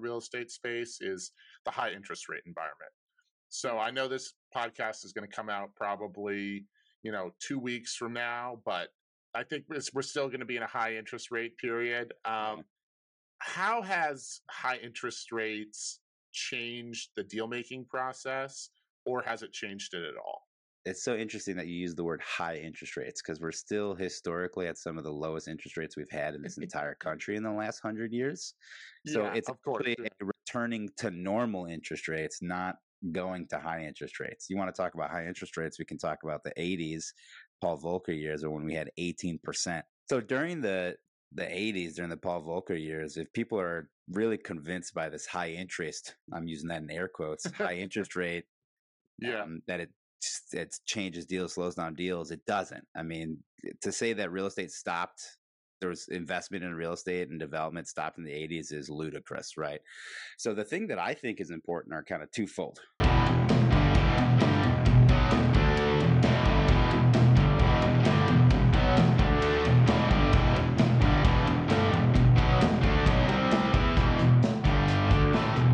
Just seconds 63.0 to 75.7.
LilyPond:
<<
  \new Staff \with { instrumentName = "Distorted electric guitar" } { \clef bass \time 4/4 \key e \minor \tempo 4 = 132 <e, b, e>8 <e, b,>8 <e, b,>8 <g, d g>8 <e, b, e>8 <e, b,>8 <g, d g>8 <e, b,>8 | <e, b,>8 <b, fis b>8 <e, b,>8 <d a d'>4 <e, b,>8 <e, b, e>8 <g, d g>8 | <e, b, e>8 <e, b,>8 <e, b,>8 <g, d g>8 <e, b, e>8 <e, b,>8 <g, d g>8 <e, b,>8 | <e, b,>8 <b, fis b>8 <e, b,>8 <d a d'>4 <e, b,>8 <e, b, e>8 <g, d g>8 |
<e, b, e>8 <e, b,>8 <e, b,>8 <g, d g>8 <e, b, e>8 <e, b,>8 <g, d g>8 <e, b,>8 | <e, b,>8 <b, fis b>8 <e, b,>8 <d a d'>8 <b, fis b>8 <c g c'>4 <e b e'>8 | <e, b, e>8 <e, b,>8 r8 <g, d g>4 <d a d'>8 <a, e a>8 <e, b,>8 | }
  \new Staff \with { instrumentName = "Overdriven electric guitar" } { \clef bass \time 4/4 \key e \minor <e, b, e>8 <e, b,>8 <e, b,>8 <g, d g>8 <e, b, e>8 <e, b,>8 <g, d g>8 <e, b,>8 | <e, b,>8 <b, fis b>8 <e, b,>8 <d a d'>4 <e, b,>8 <e, b, e>8 <g, d g>8 | <e, b, e>8 <e, b,>8 <e, b,>8 <g, d g>8 <e, b, e>8 <e, b,>8 <g, d g>8 <e, b,>8 | <e, b,>8 <b, fis b>8 <e, b,>8 <d a d'>4 <e, b,>8 <e, b, e>8 <g, d g>8 |
<e, b, e>8 <e, b,>8 <e, b,>8 <g, d g>8 <e, b, e>8 <e, b,>8 <g, d g>8 <e, b,>8 | <e, b,>8 <b, fis b>8 <e, b,>8 <d a d'>8 <b, fis b>8 <c g c'>4 <e b e'>8 | <e, b, e>8 <e, b,>8 r8 <g, d g>4 <d a d'>8 <a, e a>8 <e, b,>8 | }
  \new Staff \with { instrumentName = "Picked electric bass" } { \clef bass \time 4/4 \key e \minor e,,8 e,,8 e,,8 g,,8 e,,8 e,,8 g,,8 e,,8 | e,,8 b,,8 e,,8 d,4 e,,8 e,,8 g,,8 | e,,8 e,,8 e,,8 g,,8 e,,8 e,,8 g,,8 e,,8 | e,,8 b,,8 e,,8 d,4 e,,8 e,,8 g,,8 |
e,,8 e,,8 e,,8 g,,8 e,,8 e,,8 g,,8 e,,8 | e,,8 b,,8 e,,8 d,8 b,,8 c,4 e,8 | e,,8 e,,8 r8 g,,4 d,8 a,,8 e,,8 | }
  \new DrumStaff \with { instrumentName = "Drums" } \drummode { \time 4/4 <bd cymr>8 cymr8 <cymr sn>8 <bd cymr sn>8 <bd cymr>8 cymr8 <cymr sn>8 cymr8 | <bd cymr>8 <bd cymr>8 <cymr sn>8 <bd cymr>8 cymr8 cymr8 <cymr sn>8 <bd cymr>8 | <bd cymr>8 cymr8 <cymr sn>8 <bd cymr sn>8 <bd cymr>8 cymr8 <cymr sn>8 cymr8 | <bd cymr>8 <bd cymr>8 <cymr sn>8 <bd cymr>8 cymr8 cymr8 <cymr sn>8 <bd cymr>8 |
<bd cymr>8 cymr8 <cymr sn>8 <bd cymr sn>8 <bd cymr>8 cymr8 <cymr sn>8 cymr8 | <bd cymr>8 <bd cymr>8 <cymr sn>8 <bd cymr>8 <bd cymr>8 cymr8 <cymr sn>8 <bd cymr>8 | <hh bd>8 hh8 <hh sn>8 <hh bd>8 hh8 <hh bd>8 <hh sn>8 hh8 | }
>>